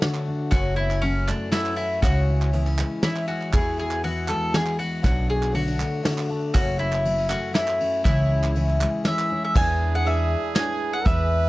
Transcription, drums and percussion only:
0.02 snare, ride
0.14 clap
0.52 kick, clap, ride
0.78 clap
0.91 clap
1.03 ride
1.29 clap
1.52 snare, ride
1.66 clap
1.77 ride
2.02 kick, clap, ride
2.42 clap
2.53 clap, ride
2.67 clap
2.79 clap
3.03 snare, ride
3.16 clap
3.29 clap
3.42 clap
3.53 kick, clap, ride
3.78 clap
3.91 clap
4.04 ride
4.28 clap
4.54 snare, ride
4.66 clap
4.79 ride
5.04 kick, clap, ride
5.30 clap
5.43 clap
5.55 ride
5.80 clap
6.05 snare, ride
6.18 clap
6.55 kick, clap, ride
6.80 clap
6.92 clap
7.05 ride
7.30 clap
7.55 snare, ride
7.68 clap
7.80 ride
8.05 kick, clap, ride
8.44 clap
8.55 ride
8.69 clap
8.81 clap
9.05 snare, ride
9.19 clap
9.55 kick, crash
10.06 closed hi-hat
10.56 snare, closed hi-hat
11.06 kick, closed hi-hat

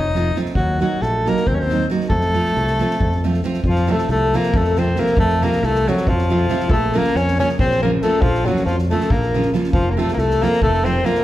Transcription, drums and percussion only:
0.15 snare
0.36 snare
0.45 snare
0.55 kick
0.80 snare
1.02 snare
1.26 snare
1.37 snare
1.47 kick
1.70 snare
1.90 snare
2.00 snare
2.10 kick
2.21 snare
2.33 snare
2.45 snare
2.55 snare
2.67 snare
2.79 snare
2.90 snare
3.00 kick
3.12 snare
3.23 snare
3.33 snare
3.43 snare
3.53 snare
3.64 kick
3.75 snare
3.87 snare
3.98 snare
4.08 snare
4.33 snare
4.43 snare
4.54 kick
4.64 snare
4.75 snare
4.96 snare
5.06 snare
5.17 kick
5.29 snare
5.41 snare
5.52 snare
5.63 snare
5.75 snare
5.87 snare
5.97 snare
6.07 kick
6.18 snare
6.49 snare
6.60 snare
6.70 kick
6.94 snare
7.04 snare
7.15 snare
7.27 snare
7.39 snare
7.49 snare
7.59 kick
7.71 snare
8.01 snare
8.22 kick
8.35 snare
8.46 snare
8.56 snare
8.67 snare
8.78 snare
8.90 snare
9.00 snare
9.10 kick
9.21 snare
9.33 snare
9.42 snare
9.54 snare
9.64 snare
9.73 kick
9.98 snare
10.08 snare
10.18 snare
10.30 snare
10.42 snare
10.53 snare
10.62 kick
10.74 snare
10.85 snare
11.05 snare
11.15 snare

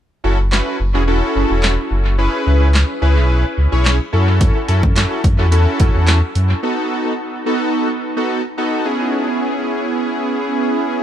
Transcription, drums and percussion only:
0.52 snare, clap
1.63 snare, clap
2.74 snare, clap
3.85 snare, clap
4.41 kick, closed hi-hat
4.68 closed hi-hat
4.83 kick
4.96 snare, clap, closed hi-hat
5.24 kick, closed hi-hat
5.52 closed hi-hat
5.80 kick, closed hi-hat
6.07 snare, clap, closed hi-hat
6.35 closed hi-hat

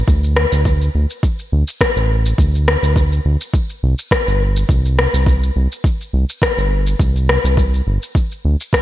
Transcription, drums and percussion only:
0.08 kick, shaker
0.24 shaker
0.36 cross-stick
0.52 shaker
0.65 kick, shaker
0.81 shaker
1.10 shaker
1.23 kick, shaker
1.39 shaker
1.68 shaker
1.81 kick, cross-stick, shaker
1.97 shaker
2.26 shaker
2.38 kick, shaker
2.55 shaker
2.68 cross-stick
2.84 shaker
2.96 kick, shaker
3.12 shaker
3.41 shaker
3.54 kick, shaker
3.70 shaker
3.99 shaker
4.11 kick, cross-stick, shaker
4.28 shaker
4.56 shaker
4.69 kick, shaker
4.85 shaker
4.99 cross-stick
5.14 shaker
5.26 kick, shaker
5.43 shaker
5.72 shaker
5.84 kick, shaker
6.01 shaker
6.29 shaker
6.42 kick, cross-stick, shaker
6.58 shaker
6.87 shaker
7.00 kick, shaker
7.16 shaker
7.29 cross-stick
7.45 shaker
7.57 kick, shaker
7.74 shaker
8.03 shaker
8.15 kick, shaker
8.32 shaker
8.61 shaker
8.73 kick, cross-stick, shaker

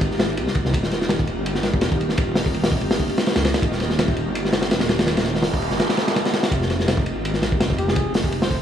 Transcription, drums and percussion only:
0.01 kick, ride
0.11 snare
0.19 snare, ride
0.29 ride
0.37 ride
0.47 snare
0.55 kick, ride
0.65 snare
0.74 kick, ride
0.83 snare
0.91 snare, ride
1.01 snare
1.09 snare, ride
1.19 kick
1.27 ride
1.46 ride
1.55 snare
1.63 snare, ride
1.74 kick
1.81 snare, ride
1.92 kick
2.01 ride
2.09 snare
2.18 kick, ride
2.35 snare, open hi-hat
2.46 kick
2.54 ride
2.64 snare, open hi-hat
2.72 kick
2.81 ride
2.91 snare, open hi-hat
2.99 kick
3.09 ride
3.18 snare, ride
3.26 snare, ride
3.36 snare, ride
3.45 snare, ride
3.54 snare, ride
3.62 kick, ride
3.72 snare
3.80 snare, ride
3.90 snare
3.99 snare, ride
4.08 kick
4.17 ride
4.35 ride
4.45 snare
4.53 snare, ride
4.62 snare, ride
4.71 snare, ride
4.80 snare, ride
4.89 snare, ride
4.99 snare, ride
5.07 snare, ride
5.17 snare, ride
5.25 snare, ride
5.35 snare
5.43 snare, open hi-hat
5.54 kick
5.62 ride
5.71 snare
5.80 snare, ride
5.89 snare, ride
5.97 snare, ride
6.08 snare, ride
6.16 snare, ride
6.25 snare, ride
6.33 snare, ride
6.43 snare, ride
6.51 kick, ride
6.62 snare
6.70 snare, ride
6.80 snare
6.88 snare, ride
6.97 kick
7.06 ride
7.25 ride
7.34 snare
7.42 snare, ride
7.52 kick
7.60 snare, ride
7.70 kick
7.78 ride
7.88 snare
7.96 kick, ride
8.14 snare, open hi-hat
8.24 kick
8.32 ride
8.42 snare, open hi-hat
8.51 kick

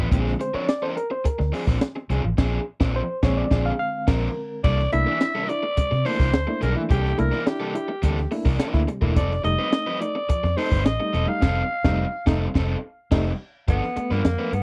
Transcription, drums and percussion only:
0.12 kick, closed hi-hat
0.27 snare
0.40 closed hi-hat
0.69 snare, closed hi-hat
0.97 closed hi-hat
1.25 kick, closed hi-hat
1.40 snare
1.54 open hi-hat
1.67 kick, snare
1.81 snare, closed hi-hat
2.10 closed hi-hat
2.38 kick, snare, crash
2.80 kick, snare
3.23 kick, snare
3.51 kick, snare
4.08 kick, snare, crash
4.64 kick, crash
4.79 snare
4.92 closed hi-hat
5.21 snare, closed hi-hat
5.49 closed hi-hat
5.77 kick, closed hi-hat
5.92 snare
6.06 open hi-hat
6.20 kick, snare
6.33 snare, closed hi-hat
6.62 closed hi-hat
6.90 kick, closed hi-hat
7.06 snare
7.19 closed hi-hat
7.33 snare
7.47 snare, closed hi-hat
7.75 closed hi-hat
8.03 kick, closed hi-hat
8.18 snare
8.32 open hi-hat
8.45 kick, snare
8.59 snare, closed hi-hat
8.74 kick, snare
8.88 closed hi-hat
9.02 kick
9.16 kick, closed hi-hat
9.31 snare
9.44 closed hi-hat
9.72 snare, closed hi-hat
10.01 closed hi-hat
10.29 kick, closed hi-hat
10.44 snare
10.58 open hi-hat
10.72 kick, snare
10.86 snare, closed hi-hat
11.14 closed hi-hat
11.42 kick, snare, crash
11.84 kick, snare
12.27 kick, snare
12.55 kick, snare
13.12 kick, snare, crash
13.68 kick, closed hi-hat
13.83 snare
13.97 closed hi-hat
14.11 snare
14.25 snare, closed hi-hat
14.53 closed hi-hat

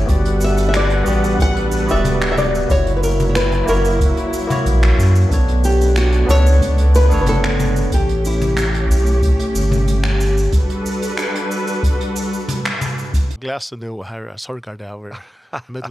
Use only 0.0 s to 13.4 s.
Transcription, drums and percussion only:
0.09 kick, closed hi-hat, cabasa
0.25 closed hi-hat
0.41 cabasa
0.58 closed hi-hat, cabasa
0.74 finger snap, closed hi-hat, cabasa
0.90 closed hi-hat
1.06 cabasa
1.24 cabasa
1.39 kick, closed hi-hat, cabasa
1.56 closed hi-hat
1.72 cabasa
1.89 cabasa
2.05 closed hi-hat, mid tom, cabasa
2.21 finger snap, closed hi-hat
2.38 mid tom, cabasa
2.55 cabasa
2.70 kick, closed hi-hat, cabasa
2.87 closed hi-hat
3.03 cabasa
3.20 closed hi-hat, mid tom, cabasa
3.35 finger snap, closed hi-hat, cabasa
3.52 closed hi-hat
3.68 cabasa
3.85 cabasa
4.01 kick, closed hi-hat, cabasa
4.17 closed hi-hat
4.33 cabasa
4.50 closed hi-hat, mid tom, cabasa
4.66 closed hi-hat, cabasa
4.83 finger snap, closed hi-hat
5.00 cabasa
5.16 cabasa
5.31 kick, closed hi-hat, cabasa
5.48 closed hi-hat
5.64 cabasa
5.81 closed hi-hat, cabasa
5.96 finger snap, closed hi-hat, cabasa
6.12 closed hi-hat
6.29 cabasa
6.47 cabasa
6.61 kick, closed hi-hat, cabasa
6.78 closed hi-hat
6.95 cabasa
7.11 cabasa
7.26 closed hi-hat, mid tom, cabasa
7.44 finger snap, closed hi-hat
7.60 mid tom, cabasa
7.76 cabasa
7.92 kick, closed hi-hat, cabasa
8.09 closed hi-hat
8.25 cabasa
8.41 closed hi-hat, mid tom, cabasa
8.57 finger snap, closed hi-hat, cabasa
8.74 closed hi-hat
8.91 cabasa
9.07 cabasa
9.22 kick, closed hi-hat, cabasa
9.39 closed hi-hat
9.55 cabasa
9.71 mid tom, cabasa
9.88 closed hi-hat, cabasa
10.04 finger snap, closed hi-hat
10.21 cabasa
10.38 cabasa
10.52 kick, closed hi-hat, cabasa
10.70 closed hi-hat
10.86 cabasa
11.02 closed hi-hat, cabasa
11.17 finger snap, closed hi-hat, cabasa
11.35 closed hi-hat
11.51 cabasa
11.68 cabasa
11.83 kick, closed hi-hat, cabasa
12.01 closed hi-hat
12.16 cabasa
12.34 cabasa
12.48 closed hi-hat, mid tom, cabasa
12.65 finger snap, closed hi-hat
12.81 mid tom, cabasa
12.98 cabasa
13.14 kick, closed hi-hat, cabasa
13.30 closed hi-hat

